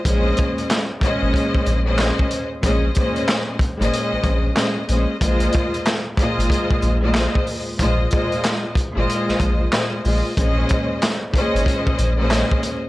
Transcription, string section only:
X:1
M:4/4
L:1/16
Q:"Swing 16ths" 1/4=93
K:Bbm
V:1 name="String section"
[B,,A,Dce]4- [B,,A,Dce] z [B,,A,Dce]4- [B,,A,Dce] [B,,A,Dce]4 z | [B,,A,Dce]2 [B,,A,Dce]4 z [B,,A,Dce]4- [B,,A,Dce] [B,,A,Dce]2 [B,,A,Dce]2 | [B,,A,Fce]4- [B,,A,Fce] z [B,,A,Fce]4- [B,,A,Fce] [B,,A,Fce]4 z | [B,,A,Fce]2 [B,,A,Fce]4 z [B,,A,Fce]4- [B,,A,Fce] [B,,A,Fce]2 [B,,A,Fce]2 |
[B,,A,Dce]4- [B,,A,Dce] z [B,,A,Dce]4- [B,,A,Dce] [B,,A,Dce]4 z |]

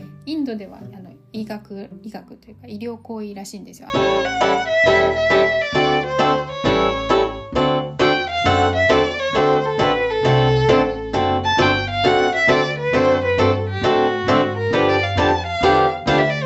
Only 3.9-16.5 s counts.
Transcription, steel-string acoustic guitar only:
X:1
M:4/4
L:1/8
Q:"Swing" 1/4=134
K:Dmix
V:1 name="Steel-string acoustic guitar"
[E,G,^CEA] z [E,G,CEA] z [E,G,CEA] z [E,G,CEA] z | [D,A,CFA] z [D,A,CFA] z [E,G,^CEA] z [E,G,CEA] z | [D,A,CFA] z [D,A,CFA] z [D,A,CFA] z [D,A,CFA] z | [D,A,CFA] z [D,A,CFA] z [D,A,CFA] z [D,A,CFA] z |
[D,A,CFA] z [D,A,CFA] z [D,A,CFA] z [D,A,CFA] z | [D,A,CFA] z [D,A,CFA] z [D,A,CFA] z [D,A,CFA] z | [D,=F,B,DG] z [D,F,B,DG] z [D,F,B,DG] z [D,F,B,DG] z |]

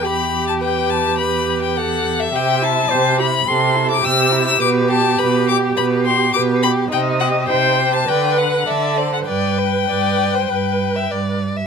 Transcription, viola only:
X:1
M:4/4
L:1/8
Q:1/4=104
K:G
V:1 name="Viola"
G8 | e2 c G A2 G2- | G6 G2 | _e2 c2 B2 A2 |
B6- B z |]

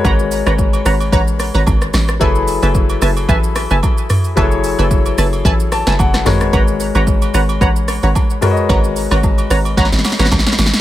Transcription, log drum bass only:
X:1
M:4/4
L:1/16
Q:"Swing 16ths" 1/4=111
K:G#phr
V:1 name="Log drum bass" clef=bass
G,,,3 G,,,3 G,,,2 A,,,3 G,,, G,,,2 A,,,2 | F,,,3 F,,,3 F,,,2 A,,,3 F,,, z4 | F,,,3 F,,,3 F,,,2 A,,,3 F,,, F,,,2 G,,,2 | G,,,3 G,,,3 G,,,2 A,,,3 G,,, z4 |
G,,,3 G,,,3 G,,,2 A,,, G,,, z G,,, A,,, z G,,, z |]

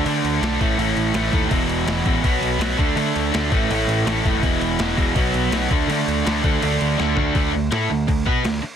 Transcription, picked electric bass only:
X:1
M:4/4
L:1/8
Q:1/4=164
K:D
V:1 name="Picked electric bass" clef=bass
D, D,, B,,, A,,, A,,, A,,, A,,, _E,, | E,,, E,,, E,,, A,,, B,,, B,,, B,,, D,, | D, D,, D,, A,,, A,,, A,,, A,,, F,,, | E,,, E,,, E,,, E,,, B,,, B,,, B,,, D,, |
D, D,, D,, D,, D,, D,, D,, D,, | D,, D,, A,, D,, D,, B,, D,, z |]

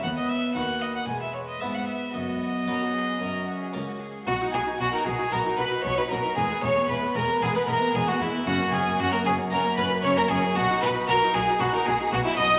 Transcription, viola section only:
X:1
M:4/4
L:1/16
Q:1/4=115
K:B
V:1 name="Viola section"
B,4 A,4 G,4 B,4 | B,8 C6 z2 | F D F D F D F D F D F D F D F D | G, B, G, B, G, B, G, B, G, B, G, B, G, B, G, B, |
C A, C A, C A, C A, C A, C A, C A, C A, | F D F D F D F D F D F D F D F D |]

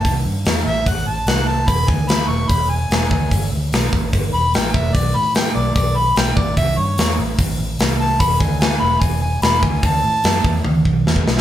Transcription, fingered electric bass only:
X:1
M:4/4
L:1/8
Q:1/4=147
K:Emix
V:1 name="Fingered electric bass" clef=bass
=C,, =G,, E,, A,,, A,,, A,,, C,,2 | E,,, D,,2 E,,, E,,,2 E,,, D,, | =G,,, D,, B,,, A,,, G,,, E,,, A,,, E,,, | B,,, A,,2 B,,, B,,,2 B,,, A,,, |
=C,, =G,, E,, A,,, A,,, A,,, C,,2 | E,,, D,,2 E,,, E,,,2 E,,, D,, | D,, A,, F,, E,, D,, B,,, E,, B,,, |]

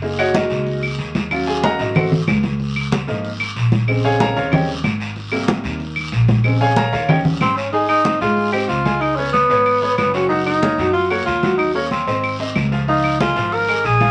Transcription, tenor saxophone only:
X:1
M:4/4
L:1/8
Q:1/4=187
K:Ab
V:1 name="Tenor saxophone"
z8 | z8 | z8 | z8 |
z8 | z6 C D | E E2 F2 G F2 | E D _C4 C D |
E E3 F _G F2 | E D C3 z3 | E2 F2 B2 A2 |]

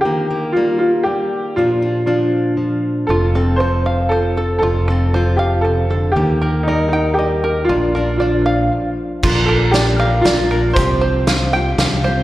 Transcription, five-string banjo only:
X:1
M:3/4
L:1/8
Q:1/4=118
K:Bb
V:1 name="Five-string banjo"
z6 | z6 | F A c f c A | F A c f c A |
G B e g e B | F B d f z2 | F B d f d B | G c f g f c |]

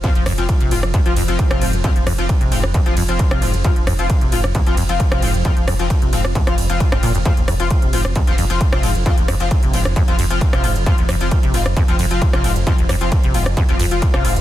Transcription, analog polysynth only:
X:1
M:4/4
L:1/16
Q:1/4=133
K:Fm
V:1 name="Analog polysynth"
[F,CF] z2 [F,CF] z2 [F,CF] z2 [F,CF] z [F,CF] z [F,CF] [F,CF] z | [F,CF] z2 [F,CF] z2 [F,CF] z2 [F,CF] z [F,CF] z [F,CF] [F,CF] z | [F,CF] z2 [F,CF] z2 [F,CF] z2 [F,CF] z [F,CF] z [F,CF] [F,CF] z | [F,CF] z2 [F,CF] z2 [F,CF] z2 [F,CF] z [F,CF] z [F,CF] [F,CF] z |
[F,CF] z2 [F,CF] z2 [F,CF] z2 [F,CF] z [F,CF] z [F,CF] [F,CF] z | [F,CF] z2 [F,CF] z2 [F,CF] z2 [F,CF] z [F,CF] z [F,CF] [F,CF] z | [F,CF] z2 [F,CF] z2 [F,CF] z2 [F,CF] z [F,CF] z [F,CF] [F,CF] z | [F,CF] z2 [F,CF] z2 [F,CF] z2 [F,CF] z [F,CF] z [F,CF] [F,CF] z |]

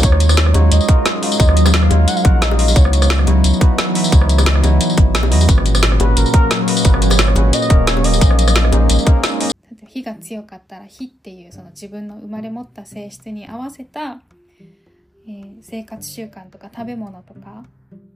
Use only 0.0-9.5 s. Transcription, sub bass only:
X:1
M:4/4
L:1/8
Q:"Swing 16ths" 1/4=176
K:Ebm
V:1 name="Sub bass" clef=bass
E,,3 E,, E,, z3 | E,,3 E,, z B,,,3 | D,,3 D,, D,, z3 | D,,3 D,, z A,,, C,, _F,, |
A,,,3 A,,, A,,, z3 | A,,,3 A,,, z E,,,3 | B,,,3 B,,, B,,, z3 |]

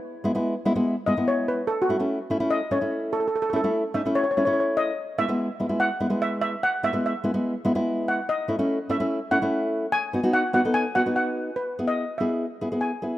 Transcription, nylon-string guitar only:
X:1
M:4/4
L:1/16
Q:1/4=146
K:E
V:1 name="Nylon-string guitar"
z2 [G,B,E] [G,B,E]2 z [G,B,E] [G,B,E]2 z [G,B,E] [G,B,E]4 z | z2 [A,CE] [A,CE]2 z [A,CE] [A,CE]2 z [A,CE] [A,CE]4 z | z2 [A,CE] [A,CE]2 z [A,CD] [A,CE]2 z [A,CE] [A,CE]4 z | z2 [G,B,E] [G,B,E]2 z [G,B,E] [G,B,E]2 z [G,B,E] [G,B,E]4 z |
z2 [G,B,E] [G,B,E]2 z [G,B,E] [G,B,E]2 z [G,B,E] [G,B,E]4 z | z2 [A,CE] [A,CE]2 z [A,CE] [A,CE]2 z [A,CE] [A,CE]4 z | z2 [B,DF] [B,DF]2 z [B,DF] [B,DA]2 z [B,DF] [B,DF]4 z | z2 [B,EG]2 z2 [B,EG]2 z2 [B,EG] [B,EG]2 z [B,EG]2 |]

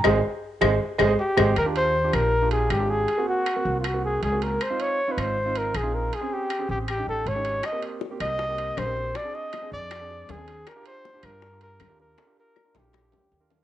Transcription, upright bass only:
X:1
M:4/4
L:1/8
Q:1/4=158
K:Eb
V:1 name="Upright bass" clef=bass
A,,, z2 A,,, z A,,, z A,,, | E,,3 B,,,3 A,,,2 | z3 C,,3 _D,,2 | z3 A,,,3 B,,,2 |
z3 =A,,,2 A,,, _A,,,2 | z3 C,,3 B,,,2 | z3 F,,3 E,,2 | z3 G,,3 E,,2 |
z3 B,,,2 D,, E,,2 |]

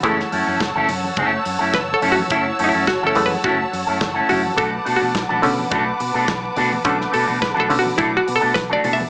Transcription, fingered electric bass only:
X:1
M:4/4
L:1/16
Q:1/4=106
K:Bdor
V:1 name="Fingered electric bass" clef=bass
F,,,2 F,, F,, F,,, F,,, F,,2 F,,,2 F,, F,, F,,,2 F,,2 | F,,,2 F,, F,, F,,, F,,, F,,2 F,,,2 F,, F,, F,,,2 F,,2 | B,,,2 B,, B,, B,,, B,,, B,,2 B,,,2 B,, B,, B,,,2 B,,2 | B,,,2 B,, B,, B,,, B,,, B,,2 B,,,2 B,, B,, B,,,2 B,,2 |]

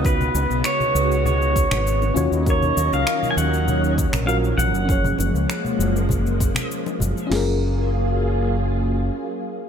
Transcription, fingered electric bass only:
X:1
M:4/4
L:1/16
Q:1/4=99
K:F#
V:1 name="Fingered electric bass" clef=bass
C,,2 C,, B,,, z2 C,,4- C,, G,,,3 D,, D,,- | D,,2 D,, C,, z2 D,,4- D,, A,,,3 A,,, F,,,- | F,,,2 F,,, C,, z2 F,,,4- F,,, z3 F,,, z | F,,,12 z4 |]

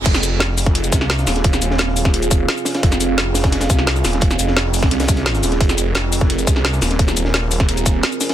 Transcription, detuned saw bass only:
X:1
M:4/4
L:1/8
Q:1/4=173
K:Fm
V:1 name="Detuned saw bass" clef=bass
F,,,4- F,,, C,,2 E,,,- | E,,, E,,,4- E,,, z2 | F,,,4- F,,, C,,2 E,,,- | E,,, F,,,3 C,,3 E,,, |
F,,,4- F,,, C,,2 E,,,- | E,,, E,,,4- E,,, z2 |]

